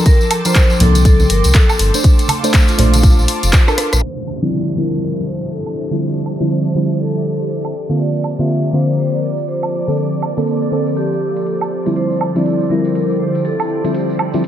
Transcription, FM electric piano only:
Already playing: F3 D4 A#4
0.45 F3 D4 A#4
0.79 F3 A#3 D4
1.94 A3 D4 C5
2.44 A3 D4 C5
2.78 A3 D4 C5
3.67 D4 A4 A#4
4.42 D3 F3 G3 C4 E4
4.76 D3 F3 G3 C4 E4
5.91 D3 F3 G3 C4 E4
6.40 D3 F3 G3 C4 E4
6.74 D3 F3 G3 C4 E4
7.89 D3 A#3 C4 F4
8.39 D3 A#3 C4 F4
8.73 D3 A#3 C4 F4
9.87 D3 A#3 C4 A4
10.37 D3 A#3 C4 A4
10.71 D3 A#3 C4 A4
11.86 D3 F3 G3 C4 E4
12.35 D3 F3 G3 C4 E4
12.70 D3 F3 G3 C4 E4
13.84 D3 F3 G3 C4 E4
14.34 D3 F3 G3 C4 E4

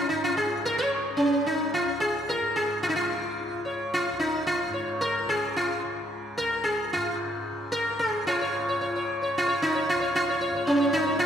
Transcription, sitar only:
0.09 D#4
0.24 F4
0.37 G#4
0.65 A#4
0.78 C#5
1.17 C#4
1.46 D#4
1.74 F4
2.00 G#4
2.29 A#4
2.56 G#4
2.83 F4
2.89 D#4
2.96 F4
3.65 C#5
3.94 F4
4.19 D#4
4.47 F4
4.73 C#5
5.01 A#4
5.29 G#4
5.56 F4
6.38 A#4
6.64 G#4
6.93 F4
7.72 A#4
7.99 G#4
8.27 F4 C#5
8.41 C#5
8.69 C#5
8.81 C#5
8.96 C#5
9.22 C#5
9.38 F4
9.48 C#5
9.62 D#4
9.75 C#5
9.89 F4
10.00 C#5
10.16 F4
10.29 C#5
10.41 C#5
10.55 C#5
10.67 C#4
10.80 C#5
10.93 D#4
11.06 C#5
11.19 F4

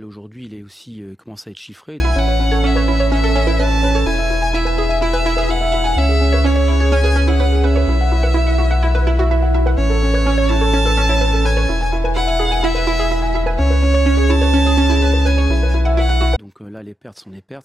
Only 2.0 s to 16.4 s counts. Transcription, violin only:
Already playing: G#5
2.18 F#5
2.66 E5
3.12 E5
3.59 A5
4.06 G#5
4.55 E5
5.03 E5
5.50 F#5
5.98 E5
6.46 C#5
6.93 G#5
7.21 G#5
7.28 F#5
7.64 E5
9.77 C#5
10.49 A5
11.46 G#5
12.15 F#5
12.63 E5
13.58 C#5
14.31 A5
15.26 G#5
15.98 F#5

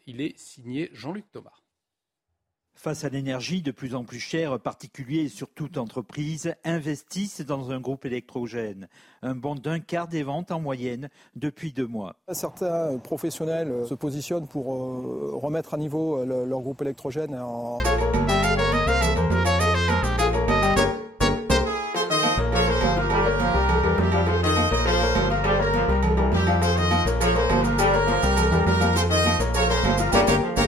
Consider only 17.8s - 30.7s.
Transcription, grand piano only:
17.85 F3 F4 F5
18.00 A#3 A#4 C#5
18.28 G3 G4 G5
18.58 A#3 A#4 C#5
18.87 A#3 A#4 C5
19.16 A#3 A#4 C5
19.45 F3 F4 F5
19.60 F3 F4 F5
19.90 G#3 G#4 C5
20.19 F3 F4 F5
20.33 A#3 A#4 C#5
20.62 G3 G4 G5
20.77 G4 A#4 C#5
21.20 G4 A#4 C#5
21.50 G4 A#4 C5
21.94 F3 F4 F5
22.23 F3 F4 F5
22.37 A#3 A#4 C#5
22.67 A#3 A#4 C#5
22.96 F3 F4 F5
23.25 A#3 A#4 C#5
23.54 G3 G4 A#4
23.84 G3 G4 A#4
24.13 F3 F4 F5
24.28 F3 F4 F5
24.57 F3 F4 F5
24.71 A#3 A#4 C#5
25.01 A#3 A#4 C#5
25.30 F3 F4 F5
25.59 A#3 A#4 C#5
25.88 G3 G4 A#4
26.17 G3 G4 A#4
26.47 F3 F4 F5
26.61 F3 F4 F5
26.91 F3 F4 F5
27.06 A#3 A#4 C#5
27.35 A#3 A#4 C#5
27.64 F3 F4 F5
27.94 A#3 A#4 C#5
28.22 G3 G4 A#4
28.52 G3 G4 A#4
28.80 F3 F4 F5
28.96 F3 F4 F5
29.26 F3 F4 F5
29.40 A#3 A#4 C#5
29.69 A#3 A#4 C#5
29.99 F3 F4 F5
30.14 F4 G4 A#4
30.29 F4 G4 A#4
30.57 F4 G4 A#4

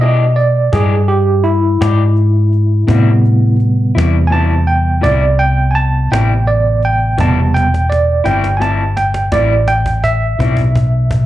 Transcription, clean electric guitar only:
0.02 E3 G#3 D4 G4
0.73 E3 G#3 D4 G4
1.81 G#3 D4 G4
2.88 A2 G3 C4 E4
3.95 G3 C4 E4
4.30 A2 G3 C4 E4
5.01 A2 G3 C4 E4
6.12 G3 C4 E4
7.18 A2 G3 C4 E4
8.24 G3 C4 E4
8.59 A2 G3 C4 E4
9.32 A2 G3 C4 E4
10.40 G3 C4 E4

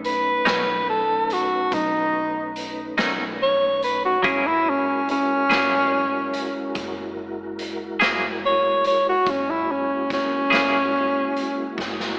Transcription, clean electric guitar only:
0.45 B2 A3 C#4 D#4
2.98 B2 A3 C#4 D#4
4.23 F#3 A#3 E4 G#4
5.50 F#3 A#3 E4 G#4
8.00 F#3 A#3 E4 G#4
10.50 F#3 A#3 E4 G#4

